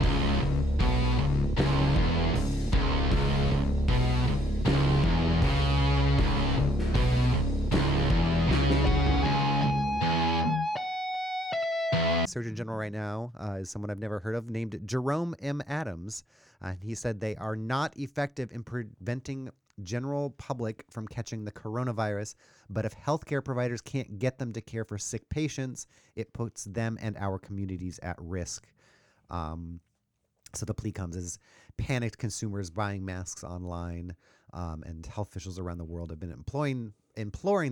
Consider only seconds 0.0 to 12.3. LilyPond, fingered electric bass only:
\new Staff \with { instrumentName = "Fingered electric bass" } { \clef bass \time 4/4 \key cis \minor \tempo 4 = 78 cis,,8 cis,,8 b,,8 cis,,8 cis,,8 e,,8 cis,,8 cis,,8 | cis,,8 cis,,8 b,,8 cis,,8 cis,,8 e,,8 cis,4 | cis,,8 cis,,8 b,,8 cis,,8 cis,,8 e,,8 cis,4 | r1 | }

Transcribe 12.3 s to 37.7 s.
Surgeon General right now uh, is someone I've never heard of, named Jerome M. Adams. Uh, he said they are not effective in preventing general public from catching the coronavirus, but if healthcare providers can't get them to care for sick patients, it puts them and our communities at risk. Um, so the plea comes as panicked consumers buying masks online, um, and health officials around the world have been employing imploring